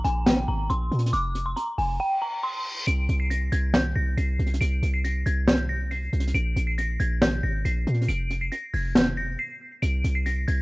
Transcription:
0.04 A#1 G#5, closed hi-hat
0.26 G5, snare, closed hi-hat
0.48 G#1 A#5
0.69 A#1 C6, closed hi-hat
0.91 A#2, closed hi-hat
0.99 closed hi-hat
1.06 closed hi-hat
1.13 F1 D6, closed hi-hat
1.35 closed hi-hat
1.46 C6
1.56 A#5, closed hi-hat
1.78 F1 G#5, open hi-hat
2.00 G5, reverse cymbal
2.22 A#5
2.43 C6
2.87 C2 D7, closed hi-hat
3.09 C2, closed hi-hat
3.20 C7
3.30 A#6, closed hi-hat
3.52 C2 G#6, closed hi-hat
3.74 G6, snare, closed hi-hat
3.96 C2 A#6
4.17 C2 C7, closed hi-hat
4.39 C2, closed hi-hat
4.46 closed hi-hat
4.54 closed hi-hat
4.61 C2 D7, closed hi-hat
4.83 C2, closed hi-hat
4.94 C7
5.04 A#6, closed hi-hat
5.26 C2 G#6, closed hi-hat
5.48 G6, snare, closed hi-hat
5.69 A#6
5.91 C7, closed hi-hat
6.13 C2, closed hi-hat
6.20 closed hi-hat
6.28 closed hi-hat
6.35 A#1 D7, closed hi-hat
6.56 A#1, closed hi-hat
6.67 C7
6.78 A#6, closed hi-hat
7.00 A#1 G#6, closed hi-hat
7.22 G6, snare, closed hi-hat
7.43 G#1 A#6
7.65 A#1 C7, closed hi-hat
7.87 A#2, closed hi-hat
7.94 closed hi-hat
8.01 closed hi-hat
8.08 F1 D7, closed hi-hat
8.30 closed hi-hat
8.41 C7
8.52 A#6, closed hi-hat
8.74 F1 G#6, open hi-hat
8.95 G6, snare, closed hi-hat
9.17 A#6
9.39 C7
9.82 C2 D7, closed hi-hat
10.04 C2, closed hi-hat
10.15 C7
10.26 A#6, closed hi-hat
10.48 C2 G#6, closed hi-hat

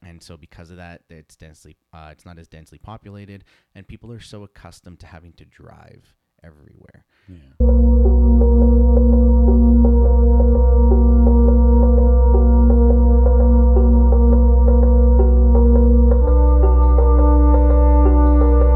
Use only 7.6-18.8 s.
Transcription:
Already playing: B1 A#3
7.69 B4
8.05 F#4
8.41 A#4
8.62 B4
8.97 B4
9.13 B4
9.48 F#4
9.85 A#4
10.05 B4
10.40 B4
10.55 B1 B4
10.91 F#4
11.27 A#4
11.48 B4
11.83 B4
11.98 B4
12.34 F#4
12.70 A#4
12.90 B4
13.26 B4
13.40 B4
13.76 F#4
14.12 A#4
14.32 B4
14.68 B4
14.83 B4
15.19 F#4
15.55 A#4
15.76 B4
16.11 B4
16.27 B1 D4 B4, tambourine
16.47 tambourine
16.63 F#4
16.83 tambourine
16.98 A#4, tambourine
17.18 B4, tambourine
17.54 B4, tambourine, triangle
17.69 B4, tambourine
17.90 tambourine
18.05 F#4
18.27 tambourine
18.41 A#4, tambourine
18.60 B4, tambourine, triangle

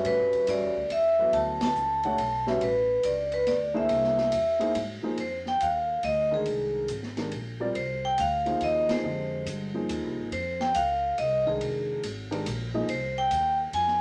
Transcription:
Already playing: G3 C#4 F#4 B4 E5
0.05 A2 B4, ride
0.19 G2
0.33 E2, ride
0.47 G2 G3 C#4 F#4 B4 D5 E5, hi-hat pedal, ride
0.62 E2
0.76 D2
0.90 E2 E5, ride
1.19 F#3 B3 E4 A4 B4
1.33 D2 A5, ride
1.61 A5, snare, ride
1.75 C#2, hi-hat pedal
2.03 A3 D4 G4 C#5 F#5, kick, ride
2.18 B1, ride
2.47 G3 C#4 F#4 B4 E5, snare
2.61 A1 B4, ride
3.03 C#2 D5, hi-hat pedal, ride
3.32 B4, ride
3.47 D2 D5, snare, ride
3.74 A#3 D4 E4 G#4 C5 E5, kick
3.89 C2, ride
4.04 snare
4.17 snare
4.32 E2, hi-hat pedal, ride
4.59 A#3 D#4 E4 G#4 C5, ride
4.75 G#2, ride
5.03 F3 A#3 D#4 G#4 C5, muted upright bass stroke
5.18 F2 C5, ride
5.46 G5, snare
5.60 D#2 F5, hi-hat pedal, ride
6.03 D2 D#5, ride
6.31 D#3 G#3 D4 G#4 A#4 G5
6.46 C2, ride
6.88 G#1, hi-hat pedal, ride
7.03 snare
7.17 D#3 G#3 D4 G4 A#4, snare, ride
7.32 A#1, ride
7.60 G3 C4 F4 A#4 D5
7.75 C2 C5, ride
8.05 G5
8.18 D2 F5, hi-hat pedal, ride
8.46 F3 A#3 D#4 G#4 C5, ride
8.61 D#2 D#5, ride
8.89 F3 A#3 D#4 G#4 C5, snare, ride
9.04 F2 D3 G#3 G4 C5 D#5
9.46 G2, hi-hat pedal, ride
9.74 F3 A#3 D#4 G#4 C5
9.89 D#2, hi-hat pedal, ride
10.04 C2
10.17 G#1
10.32 F2 C5, ride
10.60 G5, snare
10.74 C#2 F5, hi-hat pedal, ride
11.18 C2 D#5, ride
11.46 D#3 G#3 D4 G#4 A#4 G5, kick
11.61 F1, ride
12.03 G#1, hi-hat pedal, ride
12.31 D#3 G#3 D4 G4 A#4, ride
12.46 A#1, hi-hat pedal, ride
12.74 F3 A#3 D#4 G#4 D#5
12.88 C2 C5, ride
13.18 G5
13.31 D#2, hi-hat pedal, ride
13.73 F2 G#5, ride
13.87 snare

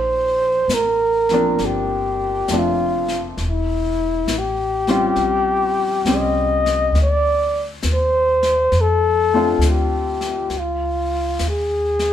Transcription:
Already playing: A#1 D#4 C5
0.68 A1, snare, hi-hat pedal
0.74 A#4
1.29 F3 A#3 C4, snare
1.34 D4
1.59 G1, brush sweep, snare
1.65 G4
2.48 F1 F3 A3 C4, snare, hi-hat pedal
2.53 D4
2.58 F4
3.08 snare
3.38 E1, brush sweep, snare
3.48 E4
4.27 A1, snare, hi-hat pedal
4.38 G4
4.87 G3 C4 C#4 F4, snare
5.16 A#1, brush sweep, snare
6.05 C2 G3 C4 C#4 G4, snare, hi-hat pedal
6.15 D#5
6.66 snare
6.93 D2, brush sweep, snare
7.02 D5
7.83 D#2, snare, hi-hat pedal
7.93 C5
8.43 snare
8.72 F2, brush sweep, snare
8.81 A4
9.34 A3 C4 D4 F4
9.59 D2, snare, hi-hat pedal
9.70 G4
10.21 snare
10.50 C#2, brush sweep, snare
10.58 F4
11.39 D#2, snare, hi-hat pedal
11.49 G#4
11.99 snare

